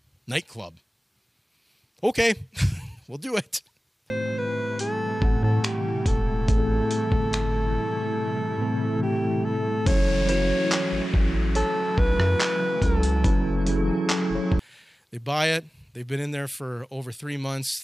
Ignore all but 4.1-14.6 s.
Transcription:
4.10 5.20 A2 medium
4.10 9.82 C3 medium
4.10 9.82 E3 medium
4.10 9.83 G3 medium
4.10 5.21 A3 medium
4.10 9.82 A3 medium
4.10 5.23 C4 medium
4.10 9.82 E4 medium
4.10 9.88 G4 loud
4.10 4.40 C5 loud
4.38 4.80 B4 loud
4.79 5.39 A4 loud
4.79 closed hi-hat medium
5.20 5.38 A1 medium
5.20 6.32 A2 medium
5.20 6.33 A3 medium
5.20 6.34 C4 medium
5.20 kick medium
5.24 6.34 F#5 medium
5.43 5.59 A2 loud
5.43 5.66 A4 medium
5.64 6.09 G4 medium
5.64 finger snap loud
5.64 closed hi-hat medium
6.06 6.50 E1 medium
6.06 9.02 A4 medium
6.06 kick medium
6.06 closed hi-hat medium
6.46 6.81 A1 loud
6.46 7.96 A2 medium
6.46 7.97 A3 medium
6.46 7.97 C4 medium
6.46 kick loud
6.46 closed hi-hat medium
6.51 6.56 G#4 medium
6.58 8.02 A4 medium
6.91 closed hi-hat medium
7.12 7.78 G1 medium
7.12 kick medium
7.33 finger snap loud
7.33 closed hi-hat medium
8.58 9.70 A2 medium
8.58 9.71 A3 medium
8.58 9.72 C4 medium
8.62 9.72 A4 loud
9.03 9.46 G4 medium
9.45 9.89 A4 medium
9.84 10.52 F#1 loud
9.84 14.59 C#3 medium
9.84 14.59 E3 medium
9.84 10.23 F#3 medium
9.84 14.59 F#3 medium
9.84 14.59 A3 medium
9.84 10.23 C#4 medium
9.84 14.59 E4 medium
9.84 10.24 E4 medium
9.84 10.29 C#5 loud
9.84 kick loud
9.84 closed hi-hat medium
9.84 downlifter medium
9.89 10.25 A4 medium
10.27 11.76 F#3 medium
10.27 11.77 C#4 medium
10.27 11.78 E4 medium
10.27 11.41 B4 medium
10.27 11.10 C#5 loud
10.27 closed hi-hat medium
10.31 11.79 F#4 medium
10.71 clap loud
10.71 closed hi-hat medium
10.92 11.01 A1 soft
11.14 11.63 A1 medium
11.14 kick medium
11.55 12.00 A4 loud
11.55 12.68 C#5 medium
11.55 closed hi-hat medium
11.98 12.14 B1 loud
11.98 12.84 B4 loud
11.98 kick medium
12.19 12.35 F#2 loud
12.19 cross-stick medium
12.40 clap loud
12.40 closed hi-hat medium
12.80 13.26 C#2 medium
12.80 13.18 F#3 medium
12.80 13.19 C#4 medium
12.80 13.20 E4 medium
12.80 13.67 A4 medium
12.80 kick medium
12.80 closed hi-hat soft
12.85 13.21 A4 medium
13.03 closed hi-hat medium
13.23 13.90 F#1 loud
13.23 13.61 F#3 medium
13.23 13.62 C#4 medium
13.23 13.62 E4 medium
13.23 14.36 B4 medium
13.23 kick loud
13.23 closed hi-hat medium
13.27 13.63 A4 medium
13.65 14.59 F#3 medium
13.65 14.59 C#4 medium
13.65 14.59 E4 medium
13.65 closed hi-hat medium
13.69 13.75 G#4 medium
13.76 14.59 A4 medium
14.09 14.59 A4 medium
14.09 clap loud
14.09 closed hi-hat medium
14.30 14.38 F#1 soft
14.35 14.59 C#5 medium
14.52 14.59 F#1 medium
14.52 kick medium

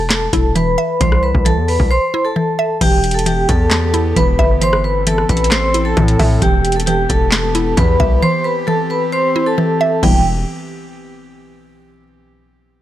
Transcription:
0.00 0.29 E1 loud
0.00 0.54 E3 medium
0.00 0.51 A4 medium
0.00 0.52 A5 medium
0.10 snare loud
0.10 clap medium
0.10 closed hi-hat medium
0.33 0.76 E1 loud
0.33 1.01 E4 medium
0.33 kick medium
0.33 closed hi-hat medium
0.55 1.00 E3 medium
0.55 0.98 B4 medium
0.55 0.98 B5 medium
0.55 closed hi-hat medium
0.78 1.01 E5 medium
1.01 1.33 C2 loud
1.01 1.45 E3 loud
1.01 1.21 C5 loud
1.01 1.21 C6 medium
1.01 kick loud
1.01 closed hi-hat medium
1.12 cross-stick medium
1.23 1.43 B4 medium
1.23 1.43 B5 medium
1.35 1.59 C2 loud
1.35 kick medium
1.45 2.35 E3 medium
1.45 1.65 A4 medium
1.45 1.66 A5 medium
1.45 closed hi-hat medium
1.57 1.79 E2 loud
1.68 1.88 B4 medium
1.68 1.89 B5 medium
1.68 open hi-hat medium
1.80 1.91 C2 loud
1.80 kick medium
1.91 2.23 C5 loud
1.91 2.23 C6 medium
2.14 2.81 E4 medium
2.25 2.78 A4 medium
2.25 2.78 A5 medium
2.36 2.80 E3 medium
2.59 2.81 E5 medium
2.81 3.46 E1 loud
2.81 9.99 E3 medium
2.81 3.25 E3 loud
2.81 4.60 B3 medium
2.81 4.60 G4 medium
2.81 3.13 G4 loud
2.81 3.13 G5 medium
2.81 kick loud
2.81 closed hi-hat medium
2.81 crash loud
3.04 closed hi-hat medium
3.11 3.25 A4 medium
3.11 closed hi-hat medium
3.15 3.25 A5 medium
3.15 closed hi-hat medium
3.26 4.15 E3 medium
3.26 3.46 G4 medium
3.26 3.47 G5 medium
3.26 closed hi-hat medium
3.49 4.14 E2 loud
3.49 4.13 A4 medium
3.49 4.13 A5 medium
3.49 kick medium
3.49 closed hi-hat medium
3.71 snare loud
3.71 clap medium
3.71 closed hi-hat medium
3.94 4.61 E4 medium
3.94 closed hi-hat medium
4.16 4.38 E1 loud
4.16 4.60 E3 medium
4.16 4.59 B4 loud
4.16 4.59 B5 medium
4.16 kick medium
4.16 closed hi-hat medium
4.39 5.26 G1 loud
4.39 4.62 E5 loud
4.39 kick loud
4.61 5.06 E3 loud
4.61 6.40 C4 medium
4.61 6.40 A4 loud
4.61 4.82 C5 loud
4.61 4.82 C6 medium
4.61 closed hi-hat medium
4.73 cross-stick loud
4.84 5.04 B4 medium
4.84 5.05 B5 medium
5.07 5.96 E3 medium
5.07 5.27 A4 loud
5.07 5.27 A5 medium
5.07 closed hi-hat loud
5.18 cross-stick medium
5.29 5.94 A1 loud
5.29 5.49 B4 medium
5.29 5.50 B5 medium
5.29 kick medium
5.29 closed hi-hat medium
5.37 closed hi-hat medium
5.44 closed hi-hat medium
5.51 5.84 C5 loud
5.51 5.84 C6 medium
5.51 snare loud
5.51 clap medium
5.51 closed hi-hat medium
5.74 6.42 E4 medium
5.74 closed hi-hat medium
5.85 6.38 A4 medium
5.85 6.39 A5 medium
5.97 6.19 A2 loud
5.97 6.41 E3 medium
5.97 kick loud
5.97 closed hi-hat soft
6.08 closed hi-hat medium
6.19 6.41 A2 loud
6.19 6.42 E5 medium
6.19 kick medium
6.19 open hi-hat medium
6.42 7.07 E1 loud
6.42 6.86 E3 medium
6.42 8.21 B3 medium
6.42 9.99 G4 medium
6.42 6.74 G4 loud
6.42 6.74 G5 medium
6.42 kick loud
6.42 closed hi-hat medium
6.65 closed hi-hat medium
6.72 6.86 A4 medium
6.72 closed hi-hat medium
6.77 6.86 A5 medium
6.77 closed hi-hat medium
6.86 7.76 E3 medium
6.86 7.07 G4 medium
6.86 7.07 G5 medium
6.86 closed hi-hat medium
7.09 7.75 E1 loud
7.09 7.73 A4 medium
7.09 7.74 A5 medium
7.09 kick medium
7.09 closed hi-hat medium
7.32 snare loud
7.32 clap medium
7.32 closed hi-hat medium
7.55 8.23 E4 medium
7.55 closed hi-hat medium
7.77 7.99 E2 loud
7.77 8.21 E3 medium
7.77 8.20 B4 medium
7.77 8.20 B5 medium
7.77 kick loud
7.77 closed hi-hat medium
8.00 8.23 C2 loud
8.00 8.22 E5 medium
8.00 kick loud
8.22 8.66 E3 medium
8.22 10.01 C4 medium
8.22 8.42 C5 loud
8.22 8.43 C6 medium
8.44 8.65 B4 medium
8.44 8.65 B5 medium
8.67 9.57 E3 medium
8.67 8.87 A4 medium
8.67 8.88 A5 medium
8.90 9.10 B4 medium
8.90 9.10 B5 medium
9.12 9.44 C5 loud
9.12 9.45 C6 medium
9.36 10.02 E4 medium
9.46 10.00 A4 medium
9.46 10.00 A5 medium
9.58 10.02 E3 medium
9.81 10.03 E5 medium
10.03 10.45 E1 loud
10.03 10.24 E3 medium
10.03 10.24 G3 medium
10.03 10.24 B3 medium
10.03 10.24 E4 medium
10.03 10.24 G5 medium
10.03 kick loud
10.03 crash medium

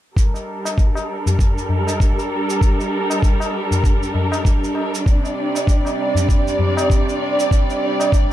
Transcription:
0.16 5.02 G3 medium
0.16 8.32 D4 medium
0.16 5.02 A4 medium
0.16 5.02 A#4 medium
0.16 kick medium
0.16 shaker medium
0.34 tabla na soft
0.34 tabla tin soft
0.34 shaker soft
0.65 tabla na medium
0.65 tabla tin soft
0.65 shaker medium
0.78 kick medium
0.78 shaker soft
0.95 tabla na medium
0.95 shaker soft
1.26 tabla ge medium
1.26 shaker medium
1.39 kick medium
1.39 shaker soft
1.58 shaker soft
1.69 tabla tin medium
1.69 tabla ge medium
1.87 tabla na medium
1.87 shaker medium
2.00 kick medium
2.00 shaker medium
2.19 shaker soft
2.50 shaker medium
2.61 kick loud
2.61 shaker medium
2.79 tabla na soft
2.79 tabla tin soft
2.79 shaker soft
3.10 tabla na medium
3.10 shaker medium
3.22 kick loud
3.22 shaker medium
3.40 tabla na medium
3.40 shaker soft
3.71 tabla ge medium
3.71 shaker medium
3.84 kick loud
3.84 shaker soft
4.03 shaker soft
4.14 tabla tin soft
4.14 tabla ge medium
4.32 tabla na medium
4.32 tabla tin soft
4.32 shaker medium
4.45 kick medium
4.45 shaker medium
4.63 tabla tin soft
4.63 shaker soft
4.75 tabla na medium
4.94 shaker medium
5.06 8.32 C3 medium
5.06 8.32 G3 medium
5.06 8.32 D5 medium
5.06 kick loud
5.06 shaker medium
5.23 tabla na soft
5.23 tabla tin soft
5.23 shaker soft
5.54 tabla na medium
5.54 tabla tin soft
5.54 shaker medium
5.67 kick loud
5.67 shaker soft
5.85 tabla na medium
5.85 shaker soft
6.15 tabla ge medium
6.15 shaker medium
6.29 kick medium
6.29 shaker soft
6.47 shaker soft
6.59 tabla tin soft
6.59 tabla ge medium
6.77 tabla na medium
6.77 shaker medium
6.90 kick medium
6.90 shaker medium
7.09 shaker soft
7.39 shaker medium
7.51 kick loud
7.51 shaker medium
7.69 tabla na soft
7.69 tabla tin soft
7.69 shaker soft
8.00 tabla na medium
8.00 shaker medium
8.12 kick loud
8.12 shaker soft

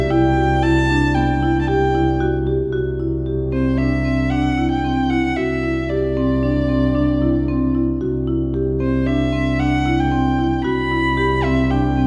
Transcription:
0.00 2.70 C2 medium
0.00 2.43 D5 medium
0.00 0.12 E5 medium
0.10 0.25 E4 medium
0.10 0.64 G5 medium
0.37 0.51 F#4 medium
0.62 0.77 E4 medium
0.62 1.16 A5 medium
0.90 1.04 D4 medium
1.14 1.30 B3 medium
1.14 1.60 G5 medium
1.43 1.57 E4 medium
1.61 1.69 A5 medium
1.67 1.83 G4 medium
1.67 2.21 G5 medium
1.95 2.09 E4 medium
2.20 2.35 F#4 medium
2.47 2.61 G4 medium
2.72 5.37 C2 medium
2.72 2.87 F#4 medium
3.00 3.14 E4 medium
3.26 3.41 G4 medium
3.52 3.67 C4 medium
3.52 3.79 C5 medium
3.77 3.93 D4 medium
3.77 4.32 E5 medium
4.05 4.20 C4 medium
4.30 4.46 D4 medium
4.30 4.70 F#5 medium
4.58 4.72 E4 medium
4.70 5.11 G5 medium
4.84 4.99 C4 medium
5.10 5.25 E4 medium
5.10 5.37 F#5 medium
5.36 8.00 C2 medium
5.36 5.52 F#4 medium
5.36 5.91 E5 medium
5.63 5.78 E4 medium
5.90 6.05 G4 medium
5.90 7.74 D5 medium
6.17 6.31 C4 medium
6.43 6.57 D4 medium
6.69 6.83 C4 medium
6.95 7.10 D4 medium
7.22 7.36 E4 medium
7.48 7.63 C4 medium
7.75 7.89 E4 medium
8.00 10.65 C2 medium
8.00 8.15 F#4 medium
8.27 8.42 E4 medium
8.54 8.68 G4 medium
8.80 8.95 C4 medium
8.80 9.08 C5 medium
9.07 9.21 D4 medium
9.07 9.61 E5 medium
9.33 9.47 C4 medium
9.59 9.74 D4 medium
9.59 10.00 F#5 medium
9.86 10.00 E4 medium
9.99 10.63 G5 medium
10.12 10.26 C4 medium
10.39 10.53 E4 medium
10.64 12.06 C2 medium
10.64 10.79 F#4 medium
10.64 11.46 B5 medium
10.91 11.06 E4 medium
11.17 11.32 G4 medium
11.44 11.59 C4 medium
11.44 11.72 E5 medium
11.70 11.85 D4 medium
11.70 12.06 G5 medium
11.97 12.06 C4 medium

